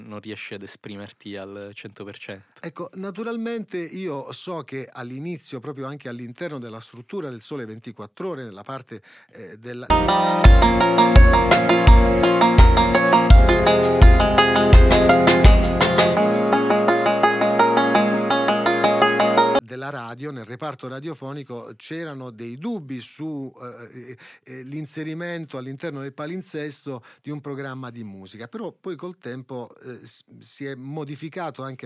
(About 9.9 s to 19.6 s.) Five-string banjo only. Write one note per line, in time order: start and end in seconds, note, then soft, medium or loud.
9.90 10.07 D#4 medium
10.08 10.43 G3 medium
10.44 10.61 F4 medium
10.62 10.79 A#3 medium
10.81 10.97 A#4 medium
10.98 11.14 A#3 medium
11.16 11.33 C#5 medium
11.33 11.50 A#3 medium
11.51 11.68 F5 medium
11.69 11.86 F4 medium
11.87 12.21 A#3 medium
12.23 12.40 F4 medium
12.41 12.58 A#3 medium
12.59 12.75 A#4 medium
12.77 12.93 A#3 medium
12.95 13.12 C#5 medium
13.13 13.29 A#3 medium
13.31 13.47 F5 medium
13.49 13.65 F4 medium
13.66 14.00 G#3 medium
14.02 14.19 F4 medium
14.20 14.37 G#3 medium
14.38 14.54 G#4 medium
14.56 14.72 G#3 medium
14.74 14.90 C5 medium
14.92 15.07 G#3 medium
15.09 15.25 F5 medium
15.27 15.43 F4 medium
15.45 15.79 G#3 medium
15.81 15.98 F4 medium
15.99 16.16 G#3 medium
16.17 16.50 G#3 medium
16.53 16.69 C#4 medium
16.70 16.87 G#3 medium
16.88 17.04 F4 medium
17.06 17.22 G#3 medium
17.23 17.40 G#4 medium
17.41 17.57 G#3 medium
17.59 17.75 A#4 medium
17.77 17.93 C#4 medium
17.95 18.29 G#3 medium
18.30 18.47 C#4 medium
18.48 18.65 G#3 medium
18.66 18.82 F4 medium
18.84 19.00 G#3 medium
19.02 19.19 G#4 medium
19.20 19.36 G#3 medium
19.37 19.54 A#4 medium
19.55 19.59 C#4 medium